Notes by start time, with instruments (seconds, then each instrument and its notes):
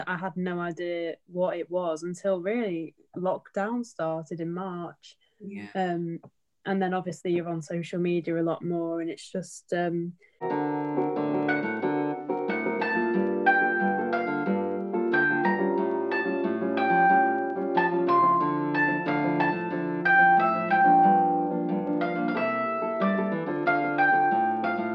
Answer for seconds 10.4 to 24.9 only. Already playing: nylon-string guitar C4 F#4 A#4, mandolin A#5
10.50 nylon-string guitar D3
10.97 nylon-string guitar C4 F#4 A#4
11.16 nylon-string guitar A2 D3
11.33 nylon-string guitar C4 F#4 A#4
11.49 mandolin F#5
11.63 nylon-string guitar A2
11.82 nylon-string guitar D3 C4 F#4 A#4
12.29 nylon-string guitar C4 F#4 A#4
12.48 nylon-string guitar A2, mandolin F#5
12.65 nylon-string guitar C4 F#4 A#4
12.80 nylon-string guitar A2, mandolin A5
12.95 nylon-string guitar A#3 F4 A4
13.14 nylon-string guitar G2 G3
13.46 mandolin G5
13.61 nylon-string guitar A#3 F4 A4
13.80 nylon-string guitar G2 D3
13.97 nylon-string guitar A#3 F4 A4
14.13 mandolin F5
14.27 nylon-string guitar D3
14.46 nylon-string guitar G2 G3 A#3 F4 A4
14.93 nylon-string guitar A#3 F4 A4
15.12 nylon-string guitar D3, mandolin G5
15.30 nylon-string guitar A#3 F4 A4
15.44 nylon-string guitar G2, mandolin A#5
15.58 nylon-string guitar G3 C#4 F4
15.78 nylon-string guitar A2
16.11 mandolin A5
16.24 nylon-string guitar G3 C#4 F4
16.43 nylon-string guitar A2
16.61 nylon-string guitar G3 C#4 F4
16.77 mandolin G5
16.90 nylon-string guitar F3
17.09 nylon-string guitar A2 G3 C#4 F4
17.56 nylon-string guitar G3 C#4 F4
17.75 nylon-string guitar A2 F3, mandolin A5
17.92 nylon-string guitar G3 C#4 F4
18.07 nylon-string guitar C#3, mandolin C6
18.21 nylon-string guitar F3 C4 E4
18.40 nylon-string guitar D3
18.74 mandolin A5
18.87 nylon-string guitar F3 C4 E4
19.06 nylon-string guitar A2 D3, mandolin F5
19.24 nylon-string guitar F3 C4 E4
19.40 mandolin A5
19.52 nylon-string guitar A2
19.70 nylon-string guitar D3 F3 C4 E4
20.05 mandolin G5
20.18 nylon-string guitar F3 C4 E4
20.37 nylon-string guitar A2, mandolin E5
20.54 nylon-string guitar F3 C4 E4
20.68 nylon-string guitar G#2, mandolin G5
20.84 nylon-string guitar F3 A#3 D4
21.03 nylon-string guitar G2
21.50 nylon-string guitar F3 A#3 D4
21.68 nylon-string guitar G2 D3
21.86 nylon-string guitar F3 A#3 D4
22.01 mandolin F5
22.15 nylon-string guitar A#2
22.28 mandolin F5
22.34 nylon-string guitar C3 A#3 E4 A4, mandolin E5
22.81 nylon-string guitar A#3 E4 A4
23.00 nylon-string guitar G2 G3, mandolin D5
23.17 nylon-string guitar G3 A#3 E4 A4
23.32 nylon-string guitar E3
23.46 nylon-string guitar D3 C4 F4 A4
23.66 nylon-string guitar D3, mandolin F5
23.84 nylon-string guitar C4 F4 A4
23.98 mandolin G5
24.12 nylon-string guitar D3 C4 F4 A4
24.31 nylon-string guitar A2
24.63 nylon-string guitar C4 F4 A4, mandolin F5
24.77 nylon-string guitar A2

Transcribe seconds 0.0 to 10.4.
I had no idea what it was until really lockdown started in march. Yeah. Um and then obviously you're on social media a lot more and it's just um